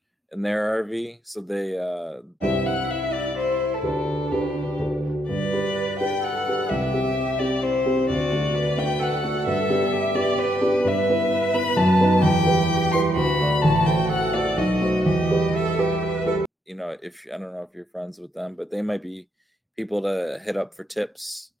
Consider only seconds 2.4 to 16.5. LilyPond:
<<
  \new Staff \with { instrumentName = "Violin" } { \time 3/4 \key g \major \tempo 4 = 129 e''8 fis''8 e''8 d''8 c''8. a'16 | a'4 g'4 r4 | d''4. g''8 fis''4 | e''4. d''8 c''4 |
d''4. g''8 fis''4 | e''4. d''8 b'4 | \key e \minor e''4. b''8 a''4 | g''4. c'''8 b''4 |
a''8 g''8 fis''8 d''8 dis''4 | dis''4 e''4. r8 | }
  \new Staff \with { instrumentName = "Cello" } { \time 3/4 \key g \major e'2 e'4 | d'2~ d'8 r8 | b'2 a'4 | g'2 e'4 |
fis'4 b'4 a'4~ | a'4 g'2 | \key e \minor b'2. | g'2 fis'4 |
fis'4 a'4 fis'4 | g'4 a'8 g'8 b'8 a'8 | }
  \new Staff \with { instrumentName = "Grand piano" } { \time 3/4 \key g \major <c, e' g' c''>2. | <d, d' g' b'>4 <d, d' g' b'>4 <d, d' fis' a'>4 | g,8 <d' g' b'>4 <d' g' b'>4 <d' g' b'>8 | c,8 <c' g'>4 <c' g'>4 <c' g'>8 |
d,8 <a d' fis'>4 <a d' fis'>4 <a d' fis'>8 | g,8 <b d' g'>4 <b d' g'>4 <b d' g'>8 | \key e \minor g,8 <b e' b'>4 <b e' b'>8 fis,8 <b dis' b'>8 | e,8 <g e' b'>4 <g e' b'>8 d,8 <a fis' d''>8 |
a,,8 <a fis' c''>4 <a fis' c''>8 b,,8 <a fis' c''>8 | e,8 <g g' b'>4 <g g' b'>4 <g g' b'>8 | }
>>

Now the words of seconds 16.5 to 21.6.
you know, if I don't know if you're friends with them, but they might be people to hit up for tips.